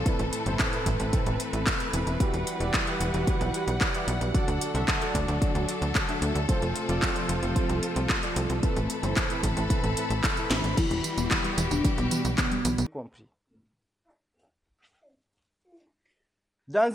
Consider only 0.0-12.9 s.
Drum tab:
CC |----------------|----------------|----------------|----------------|
HH |xxxxxxxxxxxxxxxx|xxxxxxxxxxxxxxxx|xxxxxxxxxxxxxxxx|xxxxxxxxxxxxxxxx|
TB |----------------|----------------|----------------|----------------|
CP |----x-------x---|----x-------x---|----x-------x---|----x-------x---|
SD |----------------|----------------|----------------|----------------|
BD |o---o-o-o---o---|o---o---o---o---|o---o-o-o---o---|o---o---o---o---|

CC |----------------|x---------------|
HH |xxxxxxxxxxxxxxxx|xxxxxxxxxxxxxxxx|
TB |----------------|x-xxx-xxx-xxx-xx|
CP |----x-------x---|----x-------x---|
SD |--------------o-|----------------|
BD |o---o-o-o---o---|o---o---o---o---|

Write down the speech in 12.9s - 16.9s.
compris. Dans